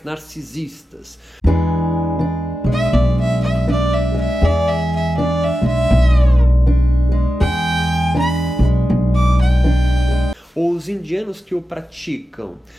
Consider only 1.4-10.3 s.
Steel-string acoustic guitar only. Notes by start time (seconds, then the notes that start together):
1.46 E2 E3 G#3 D4 G#4
2.19 E3 D4
2.66 G#3
2.93 B2
3.67 E3 D4
4.14 G#3
4.43 E2 G#4
5.18 E3 D4
5.63 G#3
5.91 B2
6.66 E3 D4
7.12 G#3
7.40 E2 G#4
8.15 E3 D4
8.63 G#3
8.90 B2
9.64 E3 D4
10.11 G#3